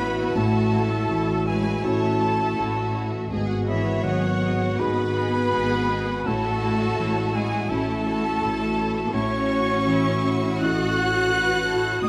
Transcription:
Already playing: A1 A2 E3 B3 C#4 E4 F#4 B4 B5
0.00 F#4 C#5
0.18 E4 E5
0.34 A1 A2 A3 E4 A4 C#5 A5
0.53 F#4 E5
0.73 E4 C#5
0.92 F#4 E5
1.09 A1 E3 E4 A4 C#5
1.29 F#4 E5
1.47 G#3 E4 G#4 B4 C#5 G#5
1.65 F#4 E5
1.83 A1 A3 C#4 E4 F#4 A4 C#5 A5
2.03 F#4 E5
2.21 E4 A4 C#5
2.41 F#4 E5
2.58 A1 E4 F#4 C#5
2.76 F#4 E5
2.94 E4 C#5
3.12 F#4 E5
3.30 G#1 G#2 B3 F#4 G#4 D#5
3.48 F#4 F#5
3.66 E3 E4 G#4 C#5 D#5 E5
3.85 F#4 F#5
4.03 G#1 D#3 F#3 F#4 G#4 D#5 F#5
4.22 F#4 F#5
4.41 G#4 D#5
4.60 F#4 F#5
4.78 G#1 B3 D#4 F#4 G#4 B4 D#5 B5
4.97 F#4 F#5
5.16 G#4 D#5
5.35 F#4 F#5
5.52 G#4 D#5
5.56 G#1
5.71 F#4 F#5
5.90 G#4 D#5
6.08 F#4 F#5
6.25 A1 A2 A3 E4 F#4 A4 C#5 A5
6.45 F#4 E5
6.62 E4 C#5
6.79 F#4 E5
6.98 A1 E3 E4 C#5
7.17 F#4 E5
7.34 G#3 E4 G#4 C#5 G#5
7.52 F#4 E5
7.69 A1 A3 C#4 E4 F#4 A4 C#5 A5
7.89 F#4 E5
8.06 E4 F#4 C#5
8.24 F#4 E5
8.42 A1 E4 A4 C#5
8.60 F#4 E5
8.77 E4 C#5
8.95 F#4 E5
9.12 A1 A2 C#4 E4 F#4 C#5 C#6
9.49 F#4
9.86 E3 E4 E5
10.23 F#4
10.59 C#4 E4 F#4 A4 D#5 F#5 F#6
10.98 C#5
11.31 F#4 B4
11.68 E4 A4
12.02 A1 A2 E3 D#4 F#4 D#5 D#6

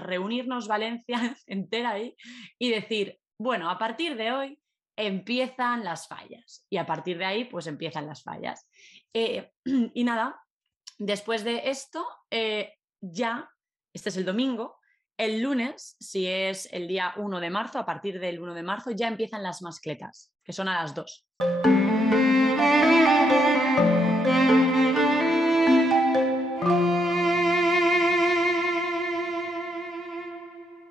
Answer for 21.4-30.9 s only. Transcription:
21.41 C5
21.64 G3 C4 A4
21.87 A3
22.12 C4 A4
22.58 D4 F5
22.82 C4 E4
23.05 D4 G5
23.30 D4 C5
23.55 C4
23.77 F3 A3 C5
24.25 C4 C5
24.49 C4 A4
24.73 C4
24.96 D4 A4
25.20 E4
25.67 C4
25.91 G5
26.15 C5
26.61 F3 F4
26.66 F4
26.70 F5

